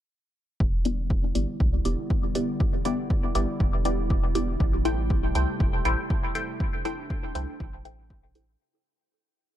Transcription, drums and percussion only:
0.60 kick
0.85 closed hi-hat
1.10 kick
1.35 closed hi-hat
1.60 kick
1.85 closed hi-hat
2.10 kick
2.35 closed hi-hat
2.60 kick
2.85 closed hi-hat
3.10 kick
3.35 closed hi-hat
3.60 kick
3.85 closed hi-hat
4.10 kick
4.35 closed hi-hat
4.60 kick
4.85 closed hi-hat
5.10 kick
5.35 closed hi-hat
5.60 kick
5.85 closed hi-hat
6.10 kick
6.35 closed hi-hat
6.60 kick
6.85 closed hi-hat
7.10 kick
7.35 closed hi-hat
7.60 kick
7.85 closed hi-hat
8.10 kick
8.35 closed hi-hat

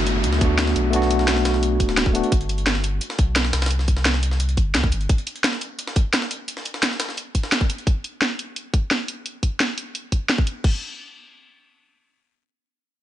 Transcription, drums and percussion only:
0.07 closed hi-hat
0.24 closed hi-hat
0.33 snare
0.41 kick, closed hi-hat
0.59 snare, closed hi-hat
0.67 snare
0.76 closed hi-hat
0.93 closed hi-hat
1.02 snare
1.10 closed hi-hat
1.19 snare
1.28 snare, closed hi-hat
1.37 snare
1.45 snare, closed hi-hat
1.54 snare
1.63 closed hi-hat
1.80 kick, closed hi-hat
1.89 snare
1.97 snare, closed hi-hat
2.06 kick
2.15 closed hi-hat
2.24 closed hi-hat
2.32 kick, closed hi-hat
2.41 closed hi-hat
2.49 closed hi-hat
2.58 closed hi-hat
2.66 snare, closed hi-hat
2.75 snare
2.84 closed hi-hat
3.01 closed hi-hat
3.10 snare
3.19 kick, closed hi-hat
3.36 snare, closed hi-hat
3.45 snare
3.53 snare, closed hi-hat
3.62 snare, closed hi-hat
3.66 snare, closed hi-hat
3.70 closed hi-hat
3.79 snare
3.88 kick, closed hi-hat
3.97 snare
4.05 snare, closed hi-hat
4.14 snare
4.23 closed hi-hat
4.31 snare
4.40 closed hi-hat
4.49 closed hi-hat
4.57 kick, closed hi-hat
4.74 snare, closed hi-hat
4.84 kick
4.92 closed hi-hat
5.01 closed hi-hat
5.09 kick, closed hi-hat
5.18 closed hi-hat
5.27 closed hi-hat
5.36 closed hi-hat
5.44 snare, closed hi-hat
5.53 snare
5.61 closed hi-hat
5.79 closed hi-hat
5.87 snare
5.96 kick, closed hi-hat
6.13 snare, closed hi-hat
6.22 snare
6.31 closed hi-hat
6.48 closed hi-hat
6.57 snare
6.65 closed hi-hat
6.74 snare
6.83 snare, closed hi-hat
6.91 snare
7.00 snare, closed hi-hat
7.09 snare
7.17 closed hi-hat
7.35 kick, closed hi-hat
7.43 snare
7.52 snare, closed hi-hat
7.61 kick
7.70 closed hi-hat
7.78 closed hi-hat
7.87 kick, closed hi-hat
8.04 closed hi-hat
8.22 snare, closed hi-hat
8.39 closed hi-hat
8.56 closed hi-hat
8.74 kick, closed hi-hat
8.91 snare, closed hi-hat
9.08 closed hi-hat
9.26 closed hi-hat
9.43 kick, closed hi-hat
9.60 snare, closed hi-hat
9.78 closed hi-hat
9.95 closed hi-hat
10.12 kick, closed hi-hat
10.29 snare, closed hi-hat
10.38 kick
10.47 closed hi-hat
10.64 kick, crash

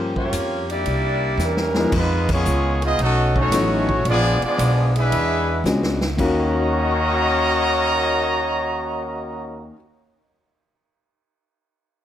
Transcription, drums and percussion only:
0.16 kick
0.33 kick, hi-hat pedal, ride
0.70 ride
0.86 kick, ride
1.39 snare, hi-hat pedal
1.57 snare
1.74 snare
1.92 kick, crash
2.29 kick, crash
2.45 hi-hat pedal
2.82 ride
2.99 kick, ride
3.36 kick
3.52 kick, snare, hi-hat pedal, ride
3.89 kick
4.05 kick, ride
4.42 ride
4.59 kick, hi-hat pedal, ride
4.96 ride
5.12 kick, ride
5.65 snare, hi-hat pedal
5.83 snare
6.01 snare
6.19 kick, crash

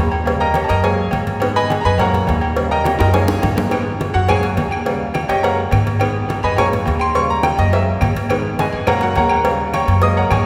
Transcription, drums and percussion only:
0.12 high conga, low agogo
0.26 cowbell, high conga, low agogo
0.40 high conga
0.54 cowbell, high conga, low agogo
0.68 cowbell, high conga, low agogo
0.83 cowbell, high conga
0.98 high conga
1.11 cowbell, high conga, low agogo
1.27 cowbell, high conga
1.40 cowbell, high conga, low agogo
1.56 high conga
1.70 cowbell, high conga, low agogo
1.84 high conga, low agogo
1.98 cowbell, high conga, low conga, low agogo
2.13 cowbell, high conga, low conga
2.27 cowbell, high conga, low timbale, low agogo
2.41 high conga, low agogo
2.56 cowbell, high conga, low agogo
2.71 high conga
2.84 cowbell, high bongo, high conga, low agogo
2.99 cowbell, high bongo, high timbale, low agogo
3.13 cowbell, low bongo, high conga, high timbale
3.28 low bongo, high timbale
3.42 cowbell, low bongo, high conga, low agogo
3.57 cowbell, low bongo, low timbale
3.71 cowbell, high conga, low agogo, claves
3.87 high conga
4.00 cowbell, high conga, low agogo
4.14 high conga, low agogo
4.28 cowbell, high conga, low conga, low agogo, claves
4.43 cowbell, high conga
4.57 cowbell, high conga, low timbale, low agogo
4.71 high conga, low agogo, claves
4.86 cowbell, high conga, low agogo
5.01 high conga
5.14 cowbell, high conga, low agogo, claves
5.29 cowbell, high conga, low agogo
5.44 cowbell, high conga
5.58 high conga
5.71 cowbell, high conga, low timbale, low agogo, claves
5.87 cowbell, high conga
6.00 cowbell, high conga, low agogo, claves
6.16 high conga
6.29 cowbell, high conga, low agogo
6.43 high conga, low agogo
6.56 cowbell, high conga, low conga, low agogo, claves
6.73 cowbell, high conga, low conga
6.86 cowbell, high conga, low timbale, low agogo
7.00 high conga, low agogo, claves
7.15 cowbell, high conga, low agogo
7.29 high conga
7.43 cowbell, high conga, low agogo, claves
7.58 cowbell, high conga, low agogo
7.72 cowbell, high conga
7.87 high conga
8.01 cowbell, high conga, low timbale, low agogo, claves
8.15 cowbell, high conga
8.29 cowbell, high conga, low agogo, claves
8.45 high conga
8.59 cowbell, high conga, low agogo
8.73 high conga, low agogo
8.87 cowbell, high conga, low conga, low agogo, claves
9.01 cowbell, high conga
9.16 cowbell, high conga, low timbale, low agogo
9.29 high conga, low agogo, claves
9.45 cowbell, high conga, low agogo
9.59 high conga
9.73 cowbell, high conga, low agogo, claves
9.87 cowbell, high conga, low agogo
10.02 cowbell, high conga
10.17 high conga
10.30 cowbell, high conga, low timbale, low agogo, claves

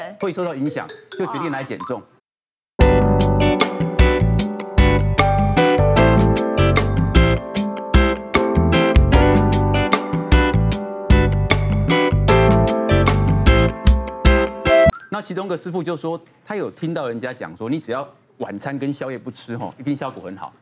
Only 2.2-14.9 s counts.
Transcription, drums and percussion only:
2.81 kick, closed hi-hat
3.02 high conga
3.20 closed hi-hat, muted conga
3.60 cross-stick, closed hi-hat
3.80 low conga
3.99 kick, closed hi-hat, low conga
4.39 closed hi-hat, muted conga, high conga
4.78 kick, closed hi-hat, muted conga, high conga
5.18 cross-stick, closed hi-hat
5.38 high conga
5.57 closed hi-hat, muted conga, low conga
5.96 closed hi-hat, muted conga
6.17 cross-stick, high conga
6.36 closed hi-hat, muted conga
6.76 cross-stick, closed hi-hat, muted conga
6.98 low conga
7.16 kick, closed hi-hat, low conga
7.57 closed hi-hat, muted conga, high conga
7.94 kick, closed hi-hat, muted conga, high conga
8.34 cross-stick, closed hi-hat
8.56 high conga
8.74 closed hi-hat, low conga
8.96 kick
9.14 kick, closed hi-hat, muted conga
9.35 cross-stick, high conga
9.52 closed hi-hat, muted conga
9.92 cross-stick, closed hi-hat, muted conga
10.13 low conga
10.32 kick, closed hi-hat, low conga
10.72 closed hi-hat, high conga
11.10 kick, closed hi-hat, muted conga, high conga
11.50 cross-stick, closed hi-hat, muted conga
11.70 high conga
11.88 closed hi-hat, muted conga, low conga
12.28 closed hi-hat, muted conga
12.48 cross-stick, high conga
12.67 closed hi-hat, muted conga
13.06 cross-stick, closed hi-hat
13.28 low conga
13.46 kick, closed hi-hat, muted conga, low conga
13.85 kick, closed hi-hat, high conga
14.25 kick, closed hi-hat, high conga
14.86 high conga

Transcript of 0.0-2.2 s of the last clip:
会受到影响，就决定来减重。